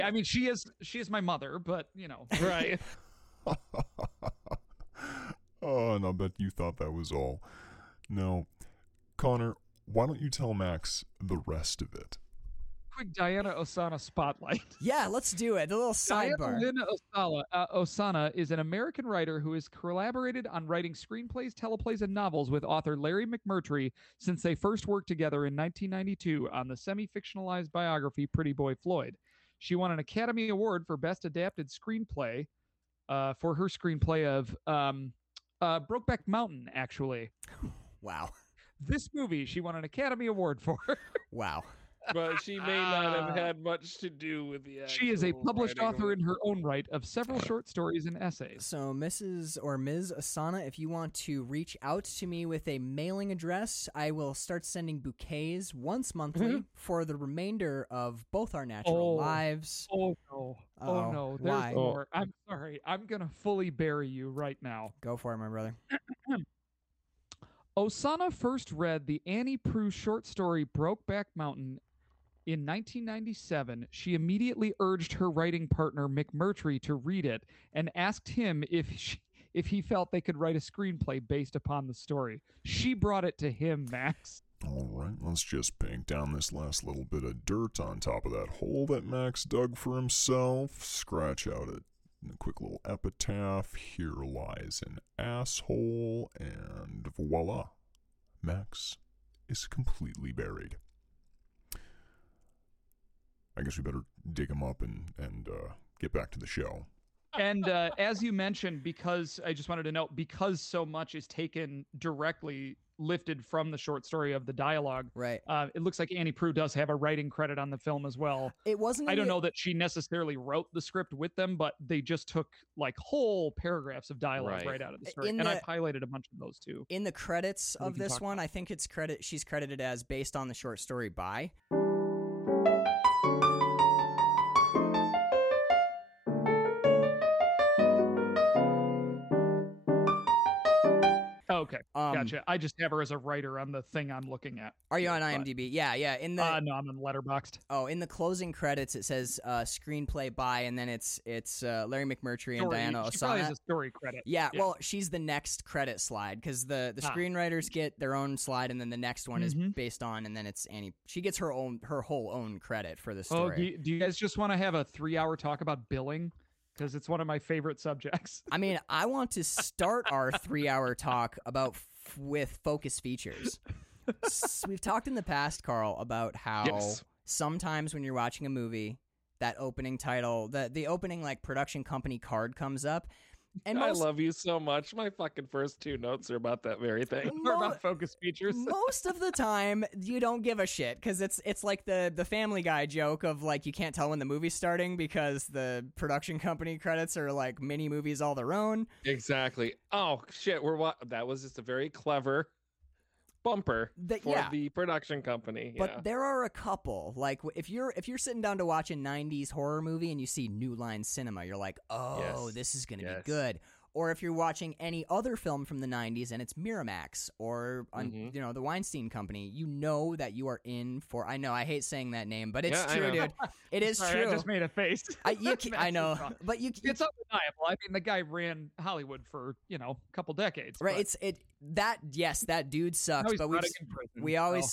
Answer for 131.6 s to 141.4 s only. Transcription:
grand piano
131.71 E3 G3 D4
132.47 A2 G3 C#4
132.66 E5
132.86 G5
133.04 B5
133.23 D3 F#3 C#4 C#6
133.42 D6
133.61 B5
133.79 A#5
133.99 A5
134.18 A#5
134.38 B5
134.56 C#6
134.74 F3 A3 D#4 C6
134.94 A5
135.14 F5
135.32 C5
135.51 D5
135.70 F5
136.26 A#2 D3 A3
136.46 A4
136.65 A#4
136.84 A#2 D3 A3 C#5
137.03 D5
137.22 D#5
137.40 F5
137.59 D5
137.78 G#2 F#3 B3 D#5
137.98 F#4
138.17 A#4
138.36 D#5
138.55 C#3 F3 B3 F5
139.31 D#3 G3 D4
139.87 D#3 G3 D4
140.07 D6
140.27 A#5
140.46 G5
140.65 D#5
140.84 E3 G3 D4 D5
141.03 G5

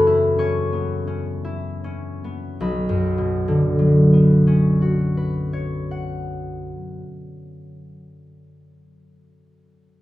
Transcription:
harp
Already playing: F#2 C#3 E3 B3 C#4 A4 B4 C#5 E5 B5 C#6 E6
0.07 E4
0.38 C#4 C#5 C#6
0.73 B3
1.07 C#4
1.44 E4
1.84 C#4
2.24 B3
2.60 B1 B5
2.89 F#2
3.18 B2
3.48 D3
3.79 F#3
4.13 B3
4.47 C#4
4.82 F#4
5.17 B4
5.53 C#5
5.91 F#5

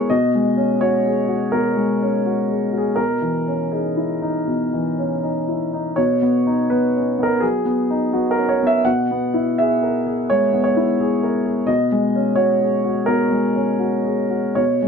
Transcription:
grand piano
Already playing: G#3 B3 E4 G#4 A#4 C#5
0.10 B2 D#5
0.35 G#3
0.57 C#4
0.81 F#4 C#5
1.06 G#4
1.29 F#4
1.52 B2 A#4
1.77 G#3
2.02 C#4
2.26 F#4
2.49 G#4
2.73 F#4
2.78 G#4
2.96 B2 A#4
3.21 E3
3.48 C#4
3.72 D#4 G#4
3.97 E4
4.22 D#4
4.47 B2
4.73 E3
4.99 C#4
5.23 D#4
5.48 E4
5.73 D#4
5.96 B2 C#5
6.22 B3
6.47 D#4
6.70 B3 B4
6.96 C#4
7.19 B3
7.23 A#4
7.40 F#3 G#4
7.65 B3
7.91 D#4
8.13 B3 F#4
8.31 A#4
8.38 C#4
8.49 C#5
8.62 B3
8.67 E5
8.85 B2 F#5
9.11 B3
9.34 E4
9.58 G#4 E5
9.83 A#4
10.07 G#4
10.30 G#3 C#5
10.53 B3
10.64 C#5
10.77 E4
11.01 G#4
11.23 A#4
11.46 G#4
11.67 B2 D#5
11.92 G#3
12.15 C#4
12.36 F#4 C#5
12.61 G#4
12.84 F#4
13.06 B2 A#4
13.31 G#3
13.56 C#4
13.79 F#4
14.05 G#4
14.30 F#4
14.55 B2 C#5
14.82 G#3

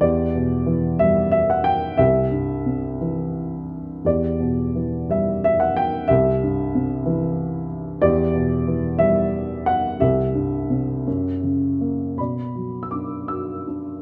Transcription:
upright piano
0.01 E2 G4 D5
0.35 B2
0.66 E3
0.99 G3 E5
1.32 E5
1.50 F#5
1.64 G5
1.97 C2 G4 E5
2.31 G2
2.66 C3
3.01 E3
4.05 E2 G4 D5
4.40 B2
4.75 E3
5.10 G3 E5
5.44 E5
5.60 F#5
5.77 G5
6.08 C2 G4 E5
6.43 G2
6.75 C3
7.06 E3
8.02 E2 G4 D5
8.35 B2
8.68 E3
8.99 G3 E5
9.66 F#5
10.00 C2 G4 E5
10.35 G2
10.70 C3
11.07 F#2
11.43 C#3
11.81 A#3
12.17 B2 D5 B5
12.55 F#3
12.83 E6
12.91 D4 D6
13.28 F#4 E6
13.68 D4

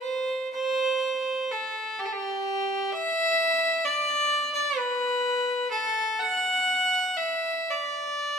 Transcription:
fiddle
0.02 C5
0.53 C5
1.51 A4
1.99 G4
2.06 A4
2.12 G4
2.93 E5
3.85 D5
4.54 D5
4.78 B4
5.70 A4
6.19 F#5
7.17 E5
7.70 D5

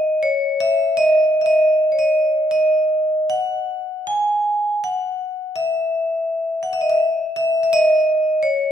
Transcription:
vibraphone
Already playing: D#5
0.23 C#5
0.60 E5
0.97 D#5
1.41 E5
1.46 D#5
1.92 C#5
1.99 D#5
2.51 D#5
3.30 F#5
4.07 G#5
4.84 F#5
5.56 E5
6.63 F#5
6.73 E5
6.81 D#5
6.90 E5
7.36 E5
7.63 E5
7.73 D#5
8.43 C#5

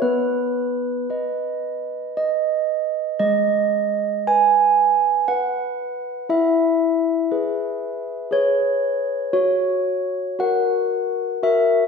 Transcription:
handbells
0.02 B3 B4
1.10 B4 D#5
2.17 D#5
3.20 G#3 D#5
4.27 B4 G#5
5.28 B4 F#5
6.29 E4 E5
7.31 G#4 B4
8.31 G#4 B4 C#5
9.33 F#4 C#5
10.39 F#4 A#4 F#5
11.43 F#4 A#4 E5

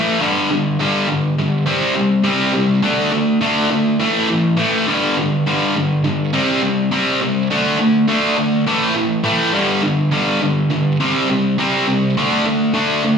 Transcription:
distorted electric guitar
Already playing: A2 E3 A3
0.20 G2 D3 G3
0.50 G2 D3
0.80 G2 D3 G3
1.08 G2 D3
1.38 G2 D3
1.66 C3 G3 C4
1.95 C3 G3
2.24 C3 G3 C4
2.53 C3 G3
2.82 D3 A3 D4
3.12 D3 A3
3.41 D3 A3 D4
3.70 D3 A3
3.99 A2 E3 A3
4.29 A2 E3
4.57 A2 E3 A3
4.87 G2 D3 G3
5.17 G2 D3
5.46 G2 D3 G3
5.76 G2 D3
6.04 G2 D3
6.33 C3 G3 C4
6.63 C3 G3
6.91 C3 G3 C4
7.22 C3 G3
7.51 D3 A3 D4
7.79 D3 A3
8.08 D3 A3 D4
8.37 D3 A3
8.66 A2 E3 A3
8.95 A2 E3
9.24 A2 E3 A3
9.53 G2 D3 G3
9.83 G2 D3
10.12 G2 D3 G3
10.42 G2 D3
10.70 G2 D3
11.00 C3 G3 C4
11.30 C3 G3
11.58 C3 G3 C4
11.88 C3 G3
12.17 D3 A3 D4
12.46 D3 A3
12.73 D3 A3 D4
13.04 D3 A3

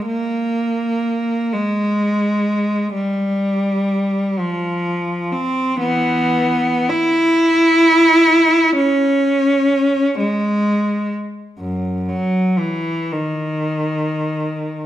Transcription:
cello
0.06 A#3
1.53 G#3
2.94 G3
4.39 F3
5.32 C4
5.80 E3 B3
6.89 E4
8.76 C#4
10.20 G#3
11.60 F#2
12.08 F#3
12.58 E3
13.12 D#3

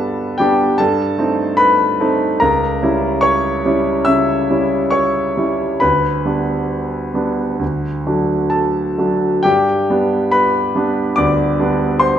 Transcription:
grand piano
Already playing: G2 G3 B3 D4 A4 B4 A5 B5
0.38 G3 B3 D4 G4 G5
0.78 G2 A4 A5
1.18 A3 C4 D#4
1.57 B4 B5
2.00 A3 C4 D#4
2.40 C#2 A#4 A#5
2.83 G3 C#4 E4
3.21 C#5 C#6
3.65 G3 C#4 E4
4.05 C#3 E5 E6
4.50 G3 C#4 E4
4.91 C#5 C#6
5.37 G3 C#4 E4
5.80 D2 B4 B5
6.25 G3 B3 D4
7.14 G3 B3 D4
7.59 D2
8.07 F#3 A3 D4
8.50 A4 A5
8.98 F#3 A3 D4
9.43 G2 G4 G5
9.90 G3 B3 D4
10.31 B4 B5
10.76 G3 B3 D4
11.16 D2 D5 D6
11.60 G3 B3 D4
11.99 C5 C6

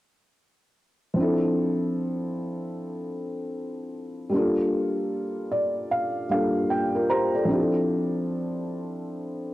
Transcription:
felt piano
1.14 F3 C4
1.18 D4 E4
1.22 A4
4.30 G3 A#3
4.34 D4 F4
4.38 A4
5.51 D5
5.91 F5
6.29 G3 A#3 D4 F4 F5
6.33 A4
6.70 G5
6.95 F4 A#4
7.10 G4 C5 A#5
7.35 A4 D5
7.45 F3 C4
7.49 D4 E4
7.53 G4
7.60 A4

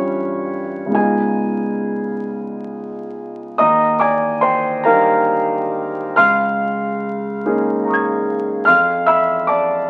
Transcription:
grand piano
Already playing: G2 G3 C#4 F4 G4 B4 C#5 B5 C#6
0.86 C#2 G#3
0.90 B3 D#4 F4
0.95 G#4 G#5
3.58 D#2 D#5 A#5 D#6
4.00 D5 G#5 D6
4.41 C5 G5 C6
4.84 G3 D4 D#4 G4 A#4 F5 A#5
6.16 C#2 F5 C6 F6
7.45 A#3 C#4 D#4 G#4
7.84 A#5 C#6
7.90 D#6 G#6
8.65 F2 F5 C6 F6
9.06 E5 B5 E6
9.47 D5 A5 D6

